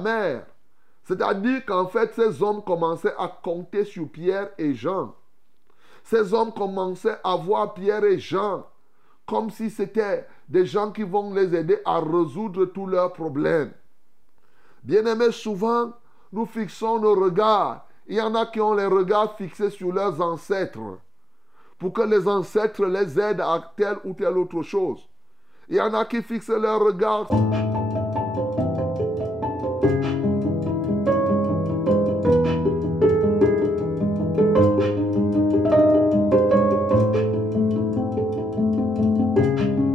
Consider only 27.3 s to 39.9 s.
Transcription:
27.32 28.54 A2 soft
27.32 27.66 A5 soft
27.52 27.86 E5 soft
27.74 28.08 A5 soft
27.95 28.29 E5 soft
28.16 28.49 A5 soft
28.37 28.70 C5 soft
28.57 29.80 E3 soft
28.57 29.80 C4 soft
28.57 28.91 E5 soft
28.78 29.12 C5 soft
28.99 29.21 A4 soft
29.20 29.55 E5 soft
29.42 29.76 A5 soft
29.63 29.84 C5 soft
29.83 32.23 C#3 soft
29.83 31.08 G#4 medium
30.04 30.37 E4 soft
30.23 30.57 G#3 soft
30.45 30.79 E3 soft
30.66 31.00 E4 soft
30.88 31.21 G#3 soft
31.07 31.41 E4 soft
31.07 31.87 C#5 medium
31.29 31.61 G#3 soft
31.49 31.80 E3 soft
31.69 32.00 E4 soft
31.87 32.19 G#3 soft
31.87 32.26 C5 medium
32.08 32.27 E4 soft
32.25 34.54 E2 soft
32.25 33.04 B4 medium
32.45 32.77 E4 soft
32.65 32.97 G#4 soft
32.84 33.16 E3 soft
33.01 33.35 G#4 soft
33.01 33.42 A4 medium
33.23 33.54 G#3 soft
33.41 33.74 E4 soft
33.41 33.60 G#4 medium
33.62 33.93 G#4 soft
33.80 34.12 E3 soft
34.00 34.31 G#3 soft
34.20 34.50 E3 soft
34.38 34.58 G#3 soft
34.38 34.58 A4 medium
34.55 36.90 G#2 medium
34.55 35.66 C5 medium
34.78 35.08 G#4 soft
34.97 35.28 D#4 soft
35.16 35.47 G#3 soft
35.35 35.66 D#4 soft
35.53 35.85 G#4 soft
35.65 35.73 E5 medium
35.72 36.06 D#4 soft
35.72 36.33 D#5 medium
35.94 36.26 G#4 soft
36.13 36.45 G#3 soft
36.32 36.65 G#4 soft
36.32 36.53 C5 medium
36.51 36.86 G#3 soft
36.51 36.93 C#5 medium
36.72 36.93 G#4 soft
36.91 39.34 A2 soft
36.91 38.96 C5 medium
37.14 37.47 A4 soft
37.33 37.67 E4 soft
37.55 37.88 A3 soft
37.76 38.08 E4 soft
37.96 38.29 C4 soft
38.17 38.49 A4 soft
38.37 38.70 E4 soft
38.57 38.90 A3 soft
38.78 39.10 C4 soft
38.98 39.31 A3 soft
39.19 39.39 C4 soft
39.36 39.94 C#3 soft
39.36 39.94 G#4 medium
39.59 39.91 G#3 soft
39.77 39.94 C#4 soft

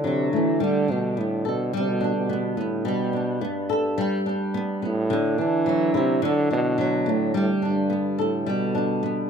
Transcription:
0.00 2.99 D3 medium
0.00 0.60 F#3 medium
0.00 0.32 A3 medium
0.00 0.88 D4 medium
0.00 0.66 E4 medium
0.06 0.33 C3 loud
0.33 0.64 E3 loud
0.33 1.17 A3 medium
0.60 0.92 D3 loud
0.60 1.72 G3 medium
0.88 1.20 B2 loud
0.88 2.00 D4 medium
1.17 1.48 A2 medium
1.17 2.28 B3 medium
1.45 1.74 B2 medium
1.45 3.69 A4 medium
1.73 1.82 B2 loud
1.73 2.84 G3 medium
1.81 1.90 C3 medium
1.88 2.16 B2 loud
2.01 3.13 D4 medium
2.16 2.60 B2 medium
2.29 2.56 B3 medium
2.57 2.87 A2 medium
2.57 3.40 B3 medium
2.85 3.45 B2 loud
2.85 3.96 G3 medium
3.13 4.26 D4 medium
3.41 4.54 G2 medium
3.41 4.53 B3 medium
3.69 5.94 A4 medium
3.98 5.15 G3 medium
4.26 5.38 D4 medium
4.54 4.81 B3 medium
4.82 5.41 A2 loud
4.82 5.16 B3 medium
5.10 6.22 D3 medium
5.38 5.97 E3 loud
5.38 6.50 D4 medium
5.66 6.77 F#3 medium
5.94 6.23 C3 loud
5.94 7.40 E4 medium
6.22 9.30 D3 medium
6.22 6.49 D3 loud
6.50 7.11 B2 loud
6.50 7.62 D4 medium
6.78 7.34 F#3 medium
7.06 7.36 A2 medium
7.06 7.89 A3 medium
7.34 7.49 A2 loud
7.34 8.46 G3 medium
7.62 8.22 G2 medium
7.62 8.74 D4 medium
7.90 9.02 B3 medium
8.18 8.51 A2 medium
8.18 9.30 A4 medium
8.46 9.30 B2 loud
8.46 9.30 G3 medium
8.75 9.30 D4 medium
9.03 9.30 B3 medium

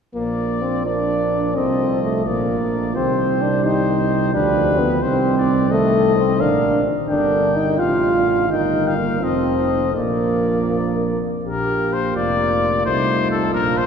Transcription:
0.14 1.52 A#1 soft
0.14 0.82 F3 soft
0.14 0.64 A#3 medium
0.14 0.82 A#4 soft
0.14 0.82 D5 soft
0.62 0.86 C4 soft
0.85 1.54 F3 soft
0.85 1.58 D4 medium
0.85 1.59 A#4 soft
0.85 1.54 D5 soft
1.56 2.28 C2 soft
1.56 2.24 F3 soft
1.56 2.02 C4 medium
1.56 2.28 A4 soft
1.56 2.28 D#5 soft
2.03 2.25 A3 medium
2.25 2.96 A#1 soft
2.25 2.98 F3 soft
2.25 2.97 A#3 medium
2.25 2.94 A#4 soft
2.25 2.95 D5 soft
2.95 4.32 C2 soft
2.95 3.64 D#3 soft
2.95 3.43 C4 medium
2.95 3.63 G4 soft
2.95 3.63 C5 soft
3.42 3.67 D4 medium
3.64 4.32 D#3 soft
3.64 4.33 D#4 medium
3.64 4.32 G4 soft
3.64 4.32 C5 soft
4.33 5.03 D2 medium
4.33 5.04 F3 medium
4.33 4.80 D4 medium
4.33 5.01 G4 soft
4.33 5.04 B4 medium
4.78 5.02 B3 medium
5.01 6.42 C2 soft
5.01 5.70 D#3 soft
5.01 5.70 C4 medium
5.01 5.72 G4 soft
5.01 5.37 C5 soft
5.37 5.73 D5 soft
5.71 6.42 D#3 medium
5.71 6.16 A3 medium
5.71 6.41 A4 soft
5.71 6.42 D#5 medium
6.16 6.42 C4 medium
6.40 6.85 A#1 soft
6.40 6.85 D3 soft
6.40 6.85 D4 medium
6.40 6.85 A#4 soft
6.40 6.85 F5 soft
7.08 7.81 G1 medium
7.08 7.81 D3 soft
7.08 7.57 D4 medium
7.08 7.75 A#4 soft
7.08 7.81 G5 soft
7.56 7.80 D#4 medium
7.78 8.50 A1 soft
7.78 8.14 C3 soft
7.78 8.48 F4 medium
7.78 8.49 F4 soft
7.78 8.51 F5 soft
8.14 8.52 D3 soft
8.49 9.21 G1 soft
8.49 9.23 D#3 soft
8.49 8.97 D#4 medium
8.49 9.23 A#4 soft
8.49 8.89 G5 soft
8.88 9.25 F5 soft
8.98 9.20 A#3 soft
9.21 9.97 F1 soft
9.21 9.94 F3 soft
9.21 9.93 C4 medium
9.21 9.95 A4 soft
9.21 9.95 D#5 soft
9.94 11.21 A#1 soft
9.94 11.18 F3 soft
9.94 11.18 A#3 medium
9.94 11.19 A#4 soft
9.94 11.19 D5 soft
11.44 12.12 A#1 soft
11.44 12.82 A#3 soft
11.44 12.18 G4 soft
11.44 11.95 A#4 medium
11.93 12.16 C5 medium
12.16 12.84 F1 soft
12.16 12.82 F4 soft
12.16 12.85 F4 soft
12.16 12.85 D5 medium
12.85 13.53 C2 soft
12.85 13.53 A3 soft
12.85 13.53 D#4 medium
12.85 13.86 F4 soft
12.85 13.30 C5 medium
13.31 13.54 A4 medium
13.54 13.86 A#1 soft
13.54 13.86 A#3 soft
13.54 13.86 D4 soft
13.54 13.79 A#4 medium
13.78 13.86 C5 medium

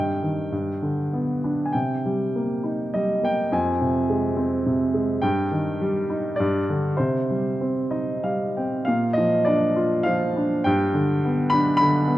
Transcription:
0.00 0.51 G2 soft
0.00 1.39 G5 medium
0.23 0.51 D#3 soft
0.52 1.70 G2 soft
0.82 1.71 D3 soft
1.13 1.72 B3 soft
1.44 1.73 D4 soft
1.65 1.73 G#5 soft
1.73 3.49 C3 soft
1.73 2.89 G5 soft
2.06 2.93 G3 soft
2.36 3.22 A#3 soft
2.64 3.50 D#4 soft
2.94 3.52 G3 soft
2.94 3.25 D#5 medium
3.23 3.52 A#3 soft
3.23 3.54 G5 medium
3.52 5.19 F2 soft
3.52 4.35 G#5 medium
3.81 4.65 C3 soft
4.10 4.93 G#3 soft
4.37 5.20 C4 soft
4.66 5.22 C3 soft
4.94 5.22 G#3 soft
5.22 6.35 G2 medium
5.22 6.41 G5 medium
5.52 6.36 D#3 soft
5.81 6.37 G3 soft
6.10 6.38 D#4 soft
6.36 6.97 G2 medium
6.36 6.98 D5 medium
6.69 6.98 D3 soft
6.97 8.83 C3 soft
6.97 8.18 C5 medium
7.30 8.22 G3 soft
7.61 8.56 C4 soft
7.91 8.83 D#4 soft
7.91 8.21 D#5 soft
8.23 8.84 G3 soft
8.23 8.53 F5 soft
8.57 8.86 C4 soft
8.57 8.85 G5 soft
8.85 10.62 A#2 medium
8.85 9.17 F5 medium
9.13 9.46 D#5 medium
9.18 10.05 F3 soft
9.45 10.35 D4 soft
9.45 10.07 D5 medium
9.76 10.63 F4 soft
10.03 10.64 F3 soft
10.03 10.60 F5 medium
10.36 10.65 D4 soft
10.64 12.18 G2 medium
10.64 11.53 G5 medium
10.94 11.79 D3 soft
11.25 12.06 B3 soft
11.50 12.18 D4 medium
11.50 11.75 B5 medium
11.77 12.18 B5 medium
11.81 12.18 D3 medium
12.08 12.18 B3 soft

